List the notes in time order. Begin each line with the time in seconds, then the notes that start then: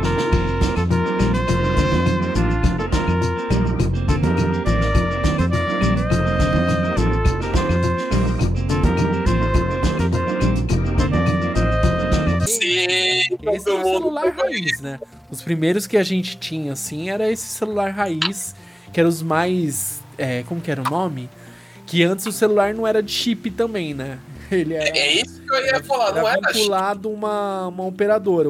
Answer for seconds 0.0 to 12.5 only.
Already playing: F1
0.02 D#3 F3 A#3 C4 F4 A#4 G5, snare, shekere
0.18 A#3 D#4 G4, snare, low conga
0.32 F1 D#3 F3 A#3 C4, kick, crash, low conga, claves, shekere
0.47 C4, shekere
0.61 A#3 C4, kick, snare, closed hi-hat, high conga, shekere
0.76 F2 F4 A4, snare, closed hi-hat, claves, shekere
0.90 F3 A#3 D#4 F4 G4 A#4, closed hi-hat, shekere
1.05 A#3 C4, high conga, shekere
1.19 A#1 D#3 G3 A#3 C4, snare, closed hi-hat, high conga, claves, shekere
1.34 F4 C5, closed hi-hat, shekere
1.48 F1 F3 A#3 D#4 A#4, closed hi-hat, low conga, claves, shekere
1.63 A#3 C4, high conga, shekere
1.76 D3 D#3 A#3 C4, kick, closed hi-hat, shekere
1.92 F2, snare, high conga, shekere
2.06 D#3, closed hi-hat, high conga, claves, shekere
2.20 A#3 C4 D#4 G4, shekere
2.35 A1 D#3 F3 A#3 C4 D4 F4, closed hi-hat, shekere
2.50 shekere
2.63 F1 F3, kick, snare, closed hi-hat, low conga, claves, shekere
2.78 A#3 C4 D#4 F4 A4 A#4, shekere
2.91 D#3 A#3 C4 F4 A#4, kick, snare, closed hi-hat, high conga, shekere
3.08 F2, claves, shekere
3.22 F3, closed hi-hat, shekere
3.36 A#3 C4, shekere
3.50 A#1 D#3 G3 A#3 D#4 G4, closed hi-hat, high conga, claves, shekere
3.65 low conga, shekere
3.79 F1 F3, closed hi-hat, low conga, claves, shekere
3.94 A#3 C4, shekere
4.08 D3 D#3 A#3 C4 F4 A4, kick, closed hi-hat, shekere
4.22 F2 A#3 D#4 G4 A4 A#4, closed hi-hat, high conga, shekere
4.37 D#3, closed hi-hat, high conga, claves, shekere
4.53 A#3 C4, shekere
4.65 A1 D#3 F3 A#3 C4 A#4 D5, closed hi-hat, shekere
4.81 A#3 D#4 A#4, snare, shekere
4.95 F1 F3, kick, closed hi-hat, low conga, claves, shekere
5.10 A#3 C4, shekere
5.24 D#3 A#3 C4, kick, snare, closed hi-hat, high conga, shekere
5.38 F2 A4 C5, closed hi-hat, claves, shekere
5.51 F3 A#3 D#4 F4 A#4 D5, closed hi-hat, shekere
5.67 C4, muted clean electric guitar stroke, high conga, shekere
5.81 A#1 D#3 G3 A#3 C4, closed hi-hat, high conga, claves, shekere
5.96 C5 D#5, closed hi-hat, shekere
6.10 F1 F3 A#3 D#4 A4, closed hi-hat, low conga, claves, shekere
6.24 A#3 C4, high conga, shekere
6.39 D3 D#3 A#3 C4, kick, snare, closed hi-hat, shekere
6.53 F2, high conga, shekere
6.67 D#3, snare, closed hi-hat, high conga, claves, shekere
6.83 A#3 C4 D#4 G4, shekere
6.97 A1 D#3 F3 A#3 C4 F4 A4, closed hi-hat, shekere
7.13 shekere
7.25 F1, muted clean electric guitar stroke, kick, closed hi-hat, low conga, claves, shekere
7.40 A#3 C4 D#4 G4 A#4, snare, shekere
7.54 D#3 A#3 C4 F4 C5, kick, snare, closed hi-hat, high conga, shekere
7.69 F2, snare, claves, shekere
7.82 F3, closed hi-hat, shekere
7.97 A#3 C4, snare, shekere
8.11 A#1 D#3 G3 A#3 C4 D#4 G4, open hi-hat, high conga, claves, shekere
8.27 shekere
8.39 F1 F3, closed hi-hat, low conga, claves, shekere
8.55 A#3 C4, shekere
8.69 D3 A#3 C4 F4 A4, muted clean electric guitar stroke, closed hi-hat, shekere
8.83 F2 A#3 D#4 G4 A#4, kick, closed hi-hat, high conga, shekere
8.97 D#3, closed hi-hat, high conga, claves, shekere
9.13 A#3 C4, shekere
9.26 A1 D#3 F3 A#3 C4 F4 C5, kick, closed hi-hat, shekere
9.41 A#3 D#4 A4, shekere
9.54 F1 F3, kick, closed hi-hat, low conga, claves, shekere
9.70 A#3 C4, shekere
9.83 D#3 A#3 C4, kick, snare, closed hi-hat, high conga, shekere
9.98 F2 A#4, snare, closed hi-hat, claves, shekere
10.02 G4
10.12 F3 A#3 D#4 F4 A#4 C5, closed hi-hat, shekere
10.27 A#3 C4, high conga, shekere
10.40 A#1 D#3 G3 A#3 C4, closed hi-hat, high conga, claves, shekere
10.55 closed hi-hat, low conga, shekere
10.69 F1 F3 A#3 D#4 G4, closed hi-hat, low conga, claves, shekere
10.84 A#3 C4, shekere
10.98 D3 D#3 A#3 C4 A4 C5, kick, closed hi-hat, shekere
11.12 F2 A#4 D5, high conga, shekere
11.26 D#3, closed hi-hat, high conga, claves, shekere
11.41 A#3 C4 D#4 F4, shekere
11.54 A1 D#3 F3 C4 C5 D#5, closed hi-hat, shekere
11.72 shekere
11.83 F1 F3, kick, snare, closed hi-hat, low conga, claves, shekere
11.98 A#3 C4 D#4 A4, high conga, shekere
12.11 D#3 A#3 C4, kick, snare, closed hi-hat, high conga, shekere
12.26 F2 A#4 D5, snare, claves, shekere
12.40 C5 D#5, closed hi-hat, shekere